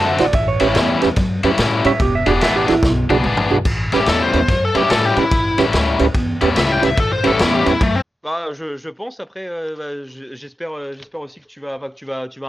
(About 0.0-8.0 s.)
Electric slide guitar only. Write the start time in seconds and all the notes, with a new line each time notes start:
0.05 E5
0.21 D5
0.35 E5
0.48 C#5
1.87 E5
2.02 G4
2.15 E5
2.28 G4
2.43 E5
2.56 G4
2.69 E4